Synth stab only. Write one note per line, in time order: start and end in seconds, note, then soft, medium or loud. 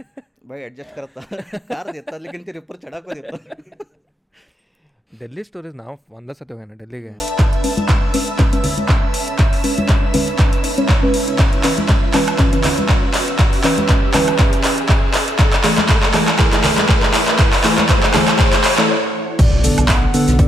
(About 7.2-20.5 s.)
7.64 8.11 G#3 medium
7.64 8.11 C#4 medium
7.64 8.11 B4 medium
8.14 8.36 G#3 medium
8.14 8.36 C#4 medium
8.14 8.36 B4 loud
8.39 8.51 G#3 medium
8.39 8.51 C#4 medium
8.39 8.51 B4 loud
8.53 9.61 G#3 medium
8.53 9.61 C#4 medium
8.53 9.61 B4 loud
9.64 10.11 G#3 medium
9.64 10.11 C#4 medium
9.64 10.11 B4 medium
10.14 10.75 G#3 medium
10.14 10.75 C#4 medium
10.14 10.75 B4 loud
10.78 10.99 G#3 medium
10.78 10.99 C#4 medium
10.78 10.99 C#5 medium
11.03 11.38 G#3 medium
11.03 11.38 C#4 medium
11.03 11.38 B4 loud
11.64 12.11 E3 medium
11.64 12.11 C#4 medium
11.64 12.11 B4 medium
12.14 12.36 E3 medium
12.14 12.36 C#4 medium
12.14 12.36 B4 loud
12.39 12.51 E3 loud
12.39 12.51 C#4 medium
12.39 12.51 B4 loud
12.53 13.61 E3 medium
12.53 13.61 C#4 medium
12.53 13.61 B4 loud
13.64 14.11 E3 medium
13.64 14.11 C#4 medium
13.64 14.11 B4 medium
14.14 15.12 E3 medium
14.14 15.13 C#4 medium
14.14 15.13 B4 loud
15.64 16.11 E3 medium
15.64 16.11 A3 medium
15.64 16.11 G#4 medium
16.14 16.36 E3 loud
16.14 16.36 A3 medium
16.14 16.36 G#4 loud
16.39 16.51 E3 loud
16.39 16.51 A3 medium
16.39 16.51 G#4 loud
16.53 17.61 E3 medium
16.53 17.61 A3 medium
16.53 17.61 G#4 loud
17.64 18.11 E3 medium
17.64 18.11 A3 medium
17.64 18.11 G#4 medium
18.14 18.75 E3 medium
18.14 18.75 A3 medium
18.14 18.75 G#4 loud
18.78 18.89 E3 medium
18.78 18.89 A3 medium
18.78 18.89 A4 medium
19.64 20.11 D3 medium
19.64 20.11 B3 medium
19.64 20.11 A4 medium
20.14 20.36 D3 loud
20.14 20.36 B3 medium
20.14 20.36 A4 loud
20.39 20.47 D3 medium
20.39 20.47 B3 medium
20.39 20.47 A4 loud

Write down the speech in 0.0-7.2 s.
ಬೈ ಅಡ್ಜಸ್ಟ್ ಕರತ್ತ ಕಾರ್ ಎತ್ತಲಿಕ್ಕಿಂತ ರಿಪ್ಪರ್ ಚಡಾಕೋದಿತ್ತು ಡೆಲ್ಲಿ ಸ್ಟೋರೀಸ್ ನಾವು ಒಂದೇ ಸತಿ ಹೋಗ್ಯಾನ ಡೆಲ್ಲಿಗೆ.